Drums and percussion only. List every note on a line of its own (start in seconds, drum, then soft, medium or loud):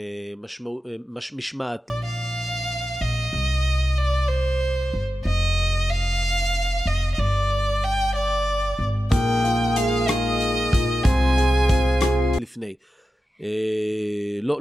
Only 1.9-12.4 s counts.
9.12 kick medium
9.12 closed hi-hat medium
9.45 closed hi-hat soft
9.76 closed hi-hat medium
10.08 cross-stick medium
10.08 closed hi-hat medium
10.40 closed hi-hat soft
10.73 kick medium
10.73 closed hi-hat medium
11.05 kick medium
11.05 closed hi-hat medium
11.38 closed hi-hat soft
11.69 kick medium
11.69 closed hi-hat medium
12.01 cross-stick medium
12.01 closed hi-hat medium
12.33 closed hi-hat soft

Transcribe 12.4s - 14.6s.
לפני. אה, לא,